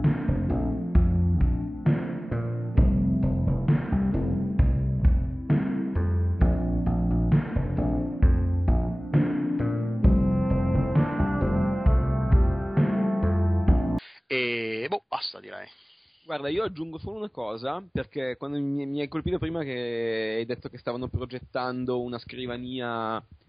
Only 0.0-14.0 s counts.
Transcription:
Already playing: fm electric piano F3 A3 C4 D4
0.04 snare, closed hi-hat
0.28 slap bass F1
0.48 slap bass A#1, fm electric piano F3 A3 C4 D4, closed hi-hat
0.95 slap bass F2, kick, closed hi-hat
1.41 slap bass A#1, kick, closed hi-hat
1.85 fm electric piano F3 A3 C4 D4, snare, closed hi-hat
2.31 slap bass A#2, closed hi-hat
2.75 slap bass F1, fm electric piano G3 A3 C4 E4, kick, closed hi-hat
3.23 slap bass F1, closed hi-hat
3.47 slap bass F1
3.68 snare, closed hi-hat
3.92 slap bass C2
4.12 slap bass F1, fm electric piano G3 A3 C4 E4, closed hi-hat
4.59 slap bass C2, kick, closed hi-hat
5.05 slap bass F1, kick, closed hi-hat
5.49 fm electric piano G3 A3 C4 E4, snare, closed hi-hat
5.95 slap bass F2, closed hi-hat
6.39 slap bass A#1, fm electric piano F3 A3 C4 D4, kick, closed hi-hat
6.86 slap bass A#1, closed hi-hat
7.10 slap bass A#1
7.32 snare, closed hi-hat
7.56 slap bass F1
7.75 slap bass A#1, fm electric piano F3 A3 C4 D4, closed hi-hat
8.22 slap bass F2, kick, closed hi-hat
8.68 slap bass A#1, kick, closed hi-hat
9.13 fm electric piano F3 A3 C4 D4, snare, closed hi-hat
9.59 slap bass A#2, closed hi-hat
10.03 slap bass F1, analog synth pad F3 E5 G5 A5, fm electric piano G3 A3 C4 E4, tenor saxophone C4, kick, closed hi-hat
10.50 slap bass F1, closed hi-hat
10.74 slap bass F1
10.95 tenor saxophone D4, snare, closed hi-hat
11.19 slap bass C2
11.39 slap bass F1, fm electric piano G3 A3 C4 E4, tenor saxophone C4, closed hi-hat
11.86 slap bass C2, tenor saxophone A3, kick, closed hi-hat
12.32 slap bass F1, tenor saxophone G3, kick, closed hi-hat
12.76 fm electric piano G3 A3 C4 E4, tenor saxophone A3, snare, closed hi-hat
13.23 slap bass F2, closed hi-hat
13.66 slap bass A#1, fm electric piano F3 A3 C4 D4, analog synth pad D4 C5 A#5, kick, closed hi-hat

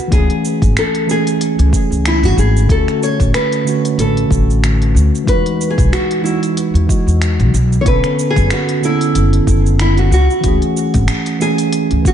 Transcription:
0.08 tine electric piano E3 A3
0.12 upright bass C#2, tine electric piano C#4 G#4, nylon-string guitar G#4, kick, closed hi-hat, cabasa
0.30 closed hi-hat
0.45 cabasa
0.62 upright bass G#1, kick, closed hi-hat, cabasa
0.77 nylon-string guitar A4, finger snap, closed hi-hat, cabasa
0.95 closed hi-hat
1.06 tine electric piano E3 A3 C#4 G#4, cabasa
1.11 nylon-string guitar G#4
1.27 closed hi-hat, cabasa
1.41 closed hi-hat, cabasa
1.59 upright bass C#2, closed hi-hat
1.68 tine electric piano E3 A3
1.73 tine electric piano C#4 G#4, kick, cabasa
1.91 upright bass C#2, cabasa
2.05 nylon-string guitar E4, finger snap, closed hi-hat, cabasa
2.23 upright bass G#1, nylon-string guitar F#4, closed hi-hat
2.37 upright bass G#1, nylon-string guitar G#4, cabasa
2.57 cabasa
2.66 upright bass D2, tine electric piano D3 A3, kick
2.70 tine electric piano C#4 F#4, nylon-string guitar A4, closed hi-hat, cabasa
2.88 finger snap, closed hi-hat
3.03 nylon-string guitar C#5, cabasa
3.20 upright bass A1, kick, closed hi-hat, cabasa
3.34 nylon-string guitar B4, finger snap, closed hi-hat, cabasa
3.52 closed hi-hat
3.64 tine electric piano D3 A3 C#4, cabasa
3.69 tine electric piano F#4
3.85 closed hi-hat, cabasa
3.98 upright bass A1, nylon-string guitar A4, closed hi-hat, cabasa
4.17 closed hi-hat
4.27 upright bass A1, tine electric piano D3 A3, kick
4.32 tine electric piano C#4 F#4, cabasa
4.50 cabasa
4.64 finger snap, closed hi-hat, cabasa
4.82 closed hi-hat
4.95 upright bass D2, cabasa
5.15 cabasa
5.24 upright bass E2, tine electric piano E3 G#3, kick
5.28 tine electric piano D#4 F#4, nylon-string guitar B4, closed hi-hat, cabasa
5.46 closed hi-hat
5.61 cabasa
5.70 nylon-string guitar G#4
5.78 upright bass B1, kick, closed hi-hat, cabasa
5.92 nylon-string guitar F#4, finger snap, closed hi-hat, cabasa
6.11 closed hi-hat
6.22 tine electric piano E3 G#3 D#4, nylon-string guitar E4, cabasa
6.26 tine electric piano F#4
6.43 closed hi-hat, cabasa
6.57 closed hi-hat, cabasa
6.74 upright bass E2, closed hi-hat
6.87 tine electric piano E3 G#3 F#4 D#5, kick, cabasa
7.07 upright bass E2, cabasa
7.22 finger snap, closed hi-hat, cabasa
7.39 upright bass B1, closed hi-hat
7.54 upright bass B1, cabasa
7.72 cabasa
7.81 tine electric piano D3 B3, nylon-string guitar C#5
7.86 upright bass B1, tine electric piano C#4 A4, nylon-string guitar B4, kick, closed hi-hat, cabasa
8.04 finger snap, closed hi-hat
8.19 cabasa
8.30 nylon-string guitar G#4
8.36 upright bass F#1, kick, closed hi-hat, cabasa
8.50 nylon-string guitar F#4, finger snap, closed hi-hat, cabasa
8.69 closed hi-hat
8.81 tine electric piano D3 B3 C#4 A4, nylon-string guitar E4, cabasa
9.01 closed hi-hat, cabasa
9.15 upright bass F#1, closed hi-hat, cabasa
9.33 closed hi-hat
9.45 upright bass F#1, tine electric piano D3 B3 C#4, kick, cabasa
9.49 tine electric piano A4
9.66 cabasa
9.79 nylon-string guitar E4, finger snap, closed hi-hat, cabasa
9.97 nylon-string guitar F#4, closed hi-hat
10.11 upright bass C#2, nylon-string guitar F#4, cabasa
10.30 cabasa
10.40 upright bass C#2, tine electric piano E3 A3, kick, closed hi-hat
10.44 tine electric piano C#4 G#4, cabasa
10.62 closed hi-hat
10.77 cabasa
10.94 upright bass G#1, kick, closed hi-hat, cabasa
11.08 finger snap, closed hi-hat, cabasa
11.26 closed hi-hat
11.39 tine electric piano E3 A3 C#4, nylon-string guitar G#4, cabasa
11.43 tine electric piano G#4
11.58 closed hi-hat, cabasa
11.73 closed hi-hat, cabasa
11.91 upright bass C#2, closed hi-hat
12.02 tine electric piano E3 A3, kick
12.06 tine electric piano C#4 G#4, nylon-string guitar F#4, cabasa

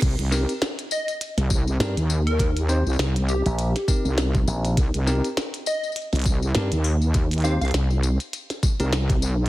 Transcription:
0.02 wobble bass C2, kick, closed hi-hat, tambourine, crash
0.11 tambourine
0.18 wobble bass C2, closed hi-hat
0.32 tine electric piano C4 D#4 G4 A#4, snare, tambourine
0.49 closed hi-hat, tambourine
0.62 snare, closed hi-hat, tambourine
0.79 closed hi-hat, tambourine
0.91 digital synth lead D#5, tambourine
1.08 closed hi-hat, tambourine
1.21 closed hi-hat, tambourine
1.37 wobble bass C2, snare, closed hi-hat, tambourine
1.50 kick, tambourine
1.68 tambourine
1.80 slap bass G2, tine electric piano C4 D#4 G4 A#4, snare, closed hi-hat, tambourine
1.97 wobble bass D#2, closed hi-hat, tambourine
2.10 tambourine
2.27 digital synth lead A#4, closed hi-hat
2.39 kick, closed hi-hat, tambourine
2.57 closed hi-hat, tambourine
2.69 tine electric piano C4 D#4 G4 C5, tambourine
2.86 wobble bass C2, tambourine
2.90 tambourine
2.93 tambourine
2.96 wobble bass C2, snare, closed hi-hat, tambourine
2.99 tambourine
3.16 closed hi-hat, tambourine
3.29 digital synth lead G4, tambourine
3.46 slap bass A#1, closed hi-hat, tambourine
3.59 closed hi-hat, tambourine
3.76 snare, closed hi-hat, tambourine
3.88 tine electric piano C4 D#4 G4 A#4, kick, tambourine
4.05 wobble bass C2, tambourine
4.18 snare, closed hi-hat, tambourine
4.35 kick, tambourine
4.47 slap bass A#1, tambourine
4.65 closed hi-hat, tambourine
4.77 wobble bass C2, kick, closed hi-hat, tambourine
4.94 wobble bass C2, closed hi-hat, tambourine
5.07 tine electric piano C4 D#4 G4 A#4, snare, tambourine
5.25 closed hi-hat, tambourine
5.37 snare, closed hi-hat, tambourine
5.54 closed hi-hat, tambourine
5.66 digital synth lead D#5, tambourine
5.83 tambourine
5.92 tambourine
5.96 closed hi-hat, tambourine
6.02 tambourine
6.13 wobble bass C2, snare, closed hi-hat, tambourine
6.15 closed hi-hat
6.19 closed hi-hat
6.22 closed hi-hat
6.24 kick, closed hi-hat, tambourine
6.42 tambourine
6.55 slap bass G2, tine electric piano C4 D#4 G4 A#4, snare, closed hi-hat, tambourine
6.72 wobble bass D#2, closed hi-hat, tambourine
6.84 tambourine
7.02 tambourine
7.14 kick, closed hi-hat, tambourine
7.31 closed hi-hat, tambourine
7.33 closed hi-hat
7.38 closed hi-hat
7.40 closed hi-hat
7.42 tine electric piano C4 D#4 G4 C5, digital synth lead F5, closed hi-hat, tambourine
7.61 wobble bass C2, digital synth lead F5, closed hi-hat, tambourine
7.65 closed hi-hat
7.68 closed hi-hat
7.71 wobble bass C2, snare, closed hi-hat
7.74 closed hi-hat, tambourine
7.90 tambourine
8.03 tambourine
8.20 closed hi-hat, tambourine
8.33 closed hi-hat, tambourine
8.50 snare, closed hi-hat, tambourine
8.63 kick, tambourine
8.80 wobble bass C2, tine electric piano C4 D#4 G4 A#4, closed hi-hat, tambourine
8.93 snare, closed hi-hat, tambourine
9.10 kick, closed hi-hat, tambourine
9.22 tambourine
9.30 wobble bass B1

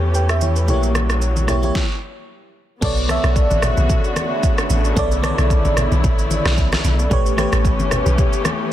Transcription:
Already playing: sub bass E2, string section E3 A3 B3 C#4 G4, fm electric piano A3 G4 B4 C#5
0.14 fm electric piano B4 G5, shaker
0.29 fm electric piano G4 E5, cross-stick, shaker
0.41 fm electric piano E4 C#5, high conga, shaker
0.56 fm electric piano B4, shaker
0.67 sub bass A#1, string section F#3 G3 A#3, fm electric piano A3 E4 G4 C#5, low conga, shaker
0.73 fm electric piano A#3
0.83 shaker
0.95 cross-stick, high conga, shaker
1.10 cross-stick, shaker
1.22 shaker
1.36 high conga, shaker
1.47 fm electric piano A#3 E4 G4 C#5, cross-stick, high conga, low conga, shaker
1.62 fm electric piano A#3 E4 G4 C#5, high conga, shaker
1.75 kick, snare
2.81 log drum bass B1, string section C#3 D3 A3 B3 F#4, fm electric piano B3 A4 C#5 D5, kick, crash, low conga, shaker
2.97 shaker
3.08 fm electric piano B3 A4 C#5 E5, cross-stick, high conga, shaker
3.24 log drum bass B1, cross-stick, shaker
3.36 kick, shaker
3.51 log drum bass A1, high conga, shaker
3.62 cross-stick, low conga, shaker
3.77 log drum bass B1, high conga, shaker
3.89 kick, low conga, shaker
4.04 shaker
4.16 cross-stick, high conga, shaker
4.43 kick, shaker
4.58 cross-stick, shaker
4.70 log drum bass A1, high conga, shaker
4.85 shaker
4.96 log drum bass B1, fm electric piano B3 A4 C#5 D5, string section E4, kick, low conga, shaker
5.12 shaker
5.22 fm electric piano B3 A4 C#5 D5, cross-stick, high conga, shaker
5.38 log drum bass B1, cross-stick, shaker
5.50 kick, shaker
5.65 log drum bass A1, high conga, shaker
5.77 cross-stick, low conga, shaker
5.92 log drum bass B1, high conga, shaker
6.04 log drum bass A1, kick, low conga, shaker
6.19 shaker
6.31 high conga, shaker
6.45 log drum bass B1, cross-stick, snare
6.58 kick, shaker
6.72 cross-stick, snare, shaker
6.84 log drum bass B1, high conga, shaker
6.99 shaker
7.10 log drum bass A1, string section E3 A3 B3 C#4 G4, fm electric piano A3 G4 B4 C#5, kick, low conga, shaker
7.26 shaker
7.37 fm electric piano A3 G4 B4 C#5, cross-stick, high conga, shaker
7.53 log drum bass A1, cross-stick, shaker
7.65 kick, shaker
7.79 log drum bass G1, high conga, shaker
7.91 cross-stick, low conga, shaker
8.06 log drum bass B1, high conga, shaker
8.18 kick, low conga, shaker
8.33 shaker
8.45 cross-stick, high conga, shaker

